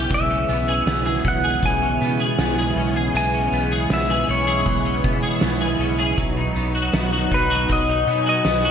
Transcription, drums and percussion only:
0.11 kick loud
0.11 closed hi-hat medium
0.49 closed hi-hat medium
0.87 snare loud
0.87 closed hi-hat medium
1.25 kick medium
1.25 closed hi-hat soft
1.63 kick medium
1.63 closed hi-hat medium
2.02 closed hi-hat medium
2.38 snare loud
2.38 closed hi-hat medium
2.78 closed hi-hat soft
3.15 closed hi-hat medium
3.52 closed hi-hat medium
3.90 snare loud
3.90 closed hi-hat medium
4.28 closed hi-hat medium
4.66 kick medium
4.66 closed hi-hat soft
5.04 kick medium
5.04 closed hi-hat soft
5.41 snare loud
5.41 closed hi-hat medium
5.80 closed hi-hat soft
6.18 kick loud
6.18 closed hi-hat medium
6.56 closed hi-hat medium
6.93 snare loud
6.93 closed hi-hat medium
7.31 kick medium
7.31 closed hi-hat medium
7.70 kick medium
7.70 closed hi-hat medium
8.08 closed hi-hat soft
8.45 snare loud
8.45 closed hi-hat medium

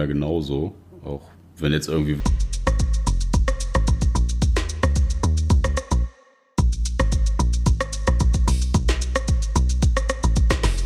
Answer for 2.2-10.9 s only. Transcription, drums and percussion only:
2.26 kick loud
2.26 shaker medium
2.40 shaker soft
2.53 shaker medium
2.67 cross-stick loud
2.67 shaker medium
2.79 kick medium
2.79 shaker medium
2.94 shaker soft
3.07 shaker loud
3.21 shaker soft
3.34 kick loud
3.34 shaker medium
3.48 cross-stick loud
3.48 shaker medium
3.60 shaker medium
3.75 cross-stick medium
3.75 shaker medium
3.87 kick loud
3.87 shaker medium
4.01 kick loud
4.01 shaker medium
4.16 shaker medium
4.29 shaker medium
4.42 kick loud
4.42 shaker medium
4.56 snare medium
4.56 shaker soft
4.69 shaker medium
4.83 cross-stick loud
4.83 shaker medium
4.96 kick medium
4.96 shaker medium
5.10 shaker soft
5.24 shaker loud
5.37 shaker soft
5.50 kick loud
5.50 shaker medium
5.64 cross-stick loud
5.64 shaker medium
5.77 cross-stick medium
5.77 shaker medium
5.91 shaker medium
6.58 kick loud
6.58 shaker medium
6.72 shaker medium
6.86 shaker medium
6.99 cross-stick loud
6.99 shaker medium
7.12 kick medium
7.12 shaker medium
7.26 shaker soft
7.40 shaker loud
7.53 shaker soft
7.66 kick loud
7.66 shaker medium
7.81 cross-stick loud
7.81 shaker medium
7.93 shaker medium
8.07 cross-stick medium
8.07 shaker medium
8.20 kick loud
8.20 shaker medium
8.34 kick loud
8.34 shaker medium
8.48 open hi-hat medium
8.48 shaker medium
8.61 shaker medium
8.74 kick loud
8.74 shaker medium
8.88 snare medium
8.88 shaker medium
9.02 shaker medium
9.16 cross-stick loud
9.16 shaker medium
9.28 kick medium
9.28 shaker medium
9.42 shaker medium
9.56 shaker loud
9.70 shaker medium
9.83 kick loud
9.83 shaker medium
9.97 cross-stick loud
9.97 shaker medium
10.09 cross-stick loud
10.09 shaker medium
10.23 shaker medium
10.36 kick loud
10.36 shaker medium
10.50 kick loud
10.50 cross-stick loud
10.50 snare medium
10.50 shaker medium
10.63 snare medium
10.63 open hi-hat medium
10.63 shaker medium
10.78 shaker medium

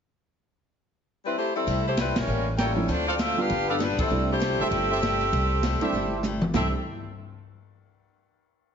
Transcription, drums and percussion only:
1.67 ride medium
1.97 snare medium
1.97 hi-hat pedal medium
1.97 ride medium
2.16 snare medium
2.16 ride medium
2.58 snare medium
2.58 hi-hat pedal soft
2.58 ride medium
2.89 ride medium
3.19 snare medium
3.19 hi-hat pedal medium
3.19 ride medium
3.50 ride medium
3.80 snare medium
3.80 hi-hat pedal soft
3.80 ride medium
3.98 kick medium
3.98 ride medium
4.41 snare medium
4.41 hi-hat pedal medium
4.41 ride medium
4.71 ride medium
5.03 snare medium
5.03 hi-hat pedal medium
5.03 ride medium
5.21 ride soft
5.33 ride medium
5.63 snare medium
5.63 hi-hat pedal medium
5.63 ride medium
5.81 ride soft
5.93 high tom soft
6.23 hi-hat pedal medium
6.23 high tom medium
6.41 mid tom medium
6.54 snare medium
6.54 floor tom medium
6.54 crash medium

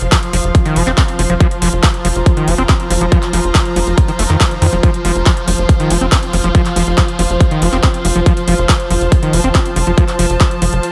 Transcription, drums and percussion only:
0.01 closed hi-hat soft
0.12 kick loud
0.12 clap loud
0.12 closed hi-hat medium
0.23 closed hi-hat soft
0.33 open hi-hat loud
0.44 closed hi-hat soft
0.55 kick loud
0.55 closed hi-hat medium
0.66 closed hi-hat soft
0.76 open hi-hat loud
0.87 clap soft
0.87 closed hi-hat soft
0.98 kick loud
0.98 clap loud
0.98 closed hi-hat medium
1.08 closed hi-hat soft
1.19 open hi-hat loud
1.30 closed hi-hat soft
1.40 kick loud
1.40 closed hi-hat medium
1.51 closed hi-hat soft
1.62 open hi-hat loud
1.83 kick loud
1.83 clap loud
1.83 closed hi-hat medium
1.94 closed hi-hat soft
2.05 open hi-hat loud
2.15 closed hi-hat soft
2.26 kick loud
2.26 closed hi-hat medium
2.37 closed hi-hat soft
2.48 open hi-hat loud
2.58 closed hi-hat soft
2.69 kick loud
2.69 clap loud
2.69 closed hi-hat medium
2.80 closed hi-hat soft
2.90 open hi-hat loud
3.01 closed hi-hat soft
3.12 kick loud
3.12 closed hi-hat medium
3.23 clap soft
3.23 closed hi-hat soft
3.33 open hi-hat loud
3.44 closed hi-hat soft
3.55 kick loud
3.55 clap loud
3.55 closed hi-hat medium
3.65 closed hi-hat soft
3.76 open hi-hat loud
3.87 closed hi-hat soft
3.98 kick loud
3.98 closed hi-hat medium
4.08 closed hi-hat soft
4.19 open hi-hat loud
4.30 clap soft
4.41 kick loud
4.41 clap loud
4.41 closed hi-hat medium
4.51 closed hi-hat soft
4.62 open hi-hat loud
4.73 closed hi-hat soft
4.83 kick loud
4.83 closed hi-hat medium
4.94 closed hi-hat soft
5.05 open hi-hat loud
5.16 closed hi-hat soft
5.26 kick loud
5.26 clap loud
5.26 closed hi-hat medium
5.37 closed hi-hat soft
5.48 open hi-hat loud
5.58 closed hi-hat soft
5.69 kick loud
5.69 closed hi-hat medium
5.80 closed hi-hat soft
5.90 open hi-hat loud
6.01 closed hi-hat soft
6.12 kick loud
6.12 clap loud
6.12 closed hi-hat medium
6.23 closed hi-hat soft
6.33 open hi-hat loud
6.44 closed hi-hat soft
6.55 kick loud
6.55 closed hi-hat medium
6.66 clap soft
6.66 closed hi-hat soft
6.76 open hi-hat loud
6.87 closed hi-hat soft
6.98 kick loud
6.98 clap loud
6.98 closed hi-hat medium
7.08 closed hi-hat soft
7.19 open hi-hat loud
7.30 closed hi-hat soft
7.41 kick loud
7.41 closed hi-hat medium
7.51 closed hi-hat soft
7.62 open hi-hat loud
7.73 clap soft
7.73 closed hi-hat soft
7.83 kick loud
7.83 clap loud
7.83 closed hi-hat medium
7.94 closed hi-hat soft
8.05 open hi-hat loud
8.15 closed hi-hat soft
8.26 kick loud
8.26 closed hi-hat medium
8.37 closed hi-hat soft
8.48 open hi-hat loud
8.58 closed hi-hat soft
8.69 kick loud
8.69 clap loud
8.69 closed hi-hat medium
8.80 closed hi-hat soft
8.90 open hi-hat loud
9.01 closed hi-hat soft
9.12 kick loud
9.12 closed hi-hat medium
9.23 closed hi-hat soft
9.33 open hi-hat loud
9.44 closed hi-hat soft
9.55 kick loud
9.55 clap loud
9.55 closed hi-hat medium
9.65 closed hi-hat soft
9.76 open hi-hat loud
9.87 closed hi-hat soft
9.98 kick loud
9.98 closed hi-hat medium
10.08 clap soft
10.08 closed hi-hat soft
10.19 open hi-hat loud
10.30 closed hi-hat soft
10.40 kick loud
10.40 clap loud
10.40 closed hi-hat medium
10.51 closed hi-hat soft
10.62 open hi-hat loud
10.73 closed hi-hat soft
10.83 closed hi-hat medium

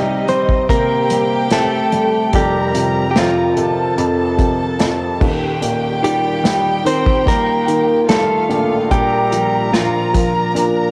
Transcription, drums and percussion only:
0.28 closed hi-hat medium
0.49 kick medium
0.69 kick medium
0.69 closed hi-hat medium
1.10 closed hi-hat medium
1.51 snare loud
1.51 closed hi-hat medium
1.92 closed hi-hat medium
2.33 kick medium
2.33 closed hi-hat medium
2.75 closed hi-hat medium
3.16 snare loud
3.16 closed hi-hat medium
3.57 closed hi-hat medium
3.98 closed hi-hat medium
4.39 kick medium
4.39 closed hi-hat medium
4.79 snare medium
4.79 closed hi-hat medium
5.21 kick loud
5.21 crash medium
5.62 closed hi-hat medium
6.04 closed hi-hat medium
6.45 snare medium
6.45 closed hi-hat medium
6.86 closed hi-hat medium
7.06 kick medium
7.27 kick medium
7.27 closed hi-hat medium
7.68 closed hi-hat medium
8.09 snare medium
8.09 closed hi-hat medium
8.50 closed hi-hat medium
8.91 kick medium
8.91 closed hi-hat medium
9.32 closed hi-hat medium
9.74 snare medium
9.74 closed hi-hat medium
10.14 kick medium
10.14 closed hi-hat medium
10.56 closed hi-hat medium

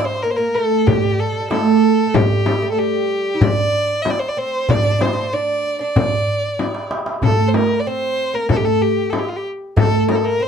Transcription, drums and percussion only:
0.40 darbuka ka soft
0.71 darbuka ka soft
0.87 frame drum medium
0.87 darbuka dum medium
1.51 darbuka tek medium
1.51 frame drum medium
2.14 frame drum medium
2.14 darbuka dum medium
2.46 darbuka tek medium
2.46 frame drum medium
2.94 darbuka ka soft
3.26 darbuka ka soft
3.41 darbuka dum medium
3.41 frame drum medium
4.05 darbuka tek medium
4.05 frame drum medium
4.69 darbuka dum medium
4.69 frame drum medium
5.01 darbuka tek medium
5.01 frame drum medium
5.49 darbuka ka soft
5.64 darbuka ka soft
5.96 darbuka dum medium
5.96 frame drum medium
6.59 darbuka tek medium
6.59 frame drum medium
6.75 darbuka ka medium
6.91 darbuka tek medium
7.06 darbuka ka medium
7.22 darbuka dum medium
7.22 frame drum medium
7.54 darbuka tek medium
7.54 frame drum medium
8.02 darbuka ka soft
8.18 darbuka ka soft
8.49 frame drum medium
8.49 darbuka dum medium
8.97 darbuka ka soft
9.13 darbuka tek medium
9.13 frame drum medium
9.77 darbuka dum loud
9.77 frame drum medium
10.09 darbuka tek medium
10.09 frame drum medium

